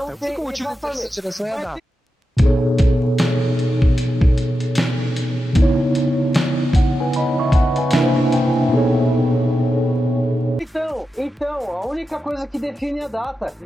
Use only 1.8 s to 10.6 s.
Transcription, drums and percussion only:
2.38 kick, closed hi-hat
2.78 kick, closed hi-hat
3.19 snare, closed hi-hat
3.59 closed hi-hat
3.82 kick
3.98 closed hi-hat
4.21 kick
4.38 closed hi-hat
4.60 closed hi-hat
4.75 snare, closed hi-hat
5.16 closed hi-hat
5.55 kick, closed hi-hat
5.95 closed hi-hat
6.35 snare, closed hi-hat
6.73 kick, closed hi-hat
7.13 closed hi-hat
7.52 kick, closed hi-hat
7.76 closed hi-hat
7.91 snare, closed hi-hat
8.32 closed hi-hat

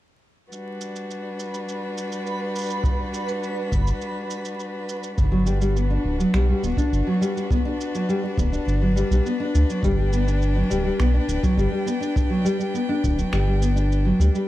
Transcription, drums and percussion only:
0.52 shaker
0.81 shaker
0.96 shaker
1.11 shaker
1.40 shaker
1.54 shaker
1.69 shaker
1.98 shaker
2.12 shaker
2.27 shaker
2.56 shaker
2.58 shaker
2.61 shaker
2.63 shaker
2.66 shaker
2.68 shaker
2.70 shaker
2.84 kick, shaker
3.14 shaker
3.28 shaker
3.43 shaker
3.72 kick, shaker
3.87 shaker
4.01 shaker
4.30 shaker
4.45 shaker
4.60 shaker
4.89 shaker
5.03 shaker
5.18 kick, shaker
5.47 shaker
5.61 shaker
5.77 shaker
6.20 shaker
6.34 finger snap, shaker
6.64 shaker
6.77 kick, shaker
6.93 shaker
7.22 shaker
7.37 shaker
7.51 kick, shaker
7.81 shaker
7.95 shaker
8.10 shaker
8.38 kick, shaker
8.54 shaker
8.68 shaker
8.97 shaker
9.12 shaker
9.26 shaker
9.55 shaker
9.70 shaker
9.83 kick, shaker
10.13 shaker
10.28 shaker
10.42 shaker
10.71 shaker
11.00 finger snap, shaker
11.29 shaker
11.43 kick, shaker
11.59 shaker
11.88 shaker
12.03 shaker
12.16 kick, shaker
12.46 shaker
12.61 shaker
12.75 shaker
13.04 kick, shaker
13.19 shaker
13.33 finger snap, shaker
13.62 shaker
13.77 shaker
13.92 shaker
14.21 shaker
14.35 shaker

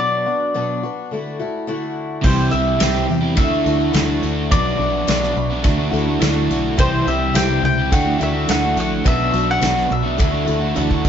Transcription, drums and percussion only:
2.23 kick, crash, tambourine
2.52 tambourine
2.80 snare, ride bell, tambourine
2.95 snare
3.09 tambourine
3.37 kick, ride bell, tambourine
3.66 tambourine
3.93 snare, ride bell, tambourine
4.23 tambourine
4.52 kick, ride bell
5.08 snare, ride bell, tambourine
5.24 snare
5.37 tambourine
5.64 kick, ride bell, tambourine
5.93 tambourine
6.22 snare, ride bell, tambourine
6.51 tambourine
6.79 kick, ride bell, tambourine
7.07 tambourine
7.35 snare, ride bell, tambourine
7.65 tambourine
7.92 kick, ride bell, tambourine
8.21 tambourine
8.49 snare, ride bell, tambourine
8.77 tambourine
9.06 kick, ride bell, tambourine
9.34 tambourine
9.61 snare, ride bell, tambourine
9.78 snare
9.89 tambourine
10.18 kick, ride bell, tambourine
10.48 tambourine
10.76 high tom, tambourine
10.91 kick
11.05 kick, tambourine

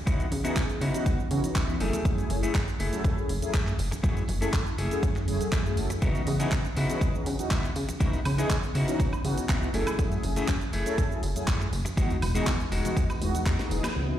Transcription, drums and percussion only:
0.07 kick, closed hi-hat, tambourine, shaker
0.20 closed hi-hat, tambourine, shaker
0.31 open hi-hat, tambourine, high conga
0.45 closed hi-hat, tambourine, shaker
0.56 kick, clap, closed hi-hat, shaker
0.69 closed hi-hat, high conga, shaker
0.81 open hi-hat, tambourine
0.94 closed hi-hat, tambourine, shaker
1.06 kick, closed hi-hat, tambourine, high conga, shaker
1.20 shaker
1.31 open hi-hat, tambourine
1.44 closed hi-hat, tambourine, high conga, shaker
1.56 kick, clap, closed hi-hat, shaker
1.69 shaker
1.80 open hi-hat, tambourine
1.93 closed hi-hat, tambourine, high conga, shaker
2.05 kick, closed hi-hat, shaker
2.18 closed hi-hat, tambourine, shaker
2.30 open hi-hat, tambourine, high conga
2.43 closed hi-hat, tambourine, shaker
2.55 kick, clap, closed hi-hat, shaker
2.68 closed hi-hat, high conga, shaker
2.79 open hi-hat, tambourine
2.93 closed hi-hat, tambourine, shaker
3.04 kick, closed hi-hat, tambourine, high conga, shaker
3.18 shaker
3.29 open hi-hat, tambourine
3.42 closed hi-hat, tambourine, high conga, shaker
3.54 kick, clap, closed hi-hat, shaker
3.67 clap, shaker
3.78 open hi-hat, tambourine
3.92 closed hi-hat, tambourine, high conga, shaker
4.04 kick, closed hi-hat, shaker
4.16 closed hi-hat, tambourine, shaker
4.28 open hi-hat, tambourine, high conga
4.42 closed hi-hat, tambourine, shaker
4.53 kick, clap, closed hi-hat, tambourine, shaker
4.66 closed hi-hat, high conga, shaker
4.78 open hi-hat, tambourine
4.91 closed hi-hat, tambourine, shaker
5.03 kick, closed hi-hat, tambourine, high conga, shaker
5.16 clap, tambourine, shaker
5.28 open hi-hat, tambourine
5.41 closed hi-hat, tambourine, high conga, shaker
5.52 kick, clap, closed hi-hat, tambourine, shaker
5.66 tambourine, shaker
5.77 open hi-hat, tambourine
5.90 closed hi-hat, tambourine, high conga, shaker
6.02 kick, closed hi-hat, tambourine, shaker
6.15 closed hi-hat, tambourine, shaker
6.27 open hi-hat, tambourine, high conga
6.40 closed hi-hat, tambourine, shaker
6.52 kick, clap, closed hi-hat, shaker
6.64 closed hi-hat, high conga, shaker
6.77 open hi-hat, tambourine
6.90 closed hi-hat, tambourine, shaker
7.01 kick, closed hi-hat, tambourine, high conga, shaker
7.15 shaker
7.26 open hi-hat, tambourine
7.39 closed hi-hat, tambourine, high conga, shaker
7.51 kick, clap, closed hi-hat, tambourine, shaker
7.64 clap, shaker
7.76 open hi-hat, tambourine
7.89 closed hi-hat, tambourine, high conga, shaker
8.00 kick, closed hi-hat, tambourine, shaker
8.13 closed hi-hat, tambourine, shaker
8.25 open hi-hat, tambourine, high conga, high woodblock
8.38 closed hi-hat, tambourine, shaker
8.50 kick, clap, closed hi-hat, tambourine, shaker
8.63 closed hi-hat, high conga, shaker
8.75 open hi-hat, tambourine
8.88 closed hi-hat, tambourine, shaker
8.99 kick, closed hi-hat, tambourine, high conga, shaker
9.13 high woodblock, shaker
9.24 open hi-hat, tambourine
9.37 closed hi-hat, tambourine, high conga, shaker
9.49 kick, clap, closed hi-hat, tambourine, shaker
9.63 shaker
9.74 open hi-hat, tambourine
9.87 closed hi-hat, tambourine, high conga, high woodblock, shaker
9.99 kick, closed hi-hat, tambourine, shaker
10.12 closed hi-hat, tambourine, shaker
10.23 open hi-hat, tambourine, high conga
10.36 closed hi-hat, tambourine, shaker
10.48 kick, clap, closed hi-hat, shaker
10.61 closed hi-hat, high conga, shaker
10.73 open hi-hat, tambourine
10.86 closed hi-hat, tambourine, shaker
10.98 kick, closed hi-hat, tambourine, high conga, shaker
11.12 shaker
11.23 open hi-hat, tambourine
11.36 closed hi-hat, tambourine, high conga, shaker
11.48 kick, clap, closed hi-hat, tambourine, shaker
11.61 clap, shaker
11.73 open hi-hat, tambourine
11.85 closed hi-hat, tambourine, high conga, shaker
11.97 kick, closed hi-hat, shaker
12.10 closed hi-hat, tambourine, shaker
12.22 open hi-hat, tambourine, high conga, high woodblock
12.35 closed hi-hat, tambourine, shaker
12.47 kick, clap, closed hi-hat, tambourine, shaker
12.60 closed hi-hat, tambourine, high conga, shaker
12.72 open hi-hat, tambourine
12.85 closed hi-hat, tambourine, low conga, shaker
12.97 kick, closed hi-hat, tambourine, high conga, shaker
13.10 closed hi-hat, tambourine, high woodblock, shaker
13.22 open hi-hat, tambourine
13.35 closed hi-hat, tambourine, high conga, shaker
13.46 kick, snare, clap, closed hi-hat, shaker
13.59 snare, closed hi-hat, tambourine, shaker
13.71 open hi-hat, tambourine
13.84 snare, closed hi-hat, tambourine, high conga, high woodblock, shaker

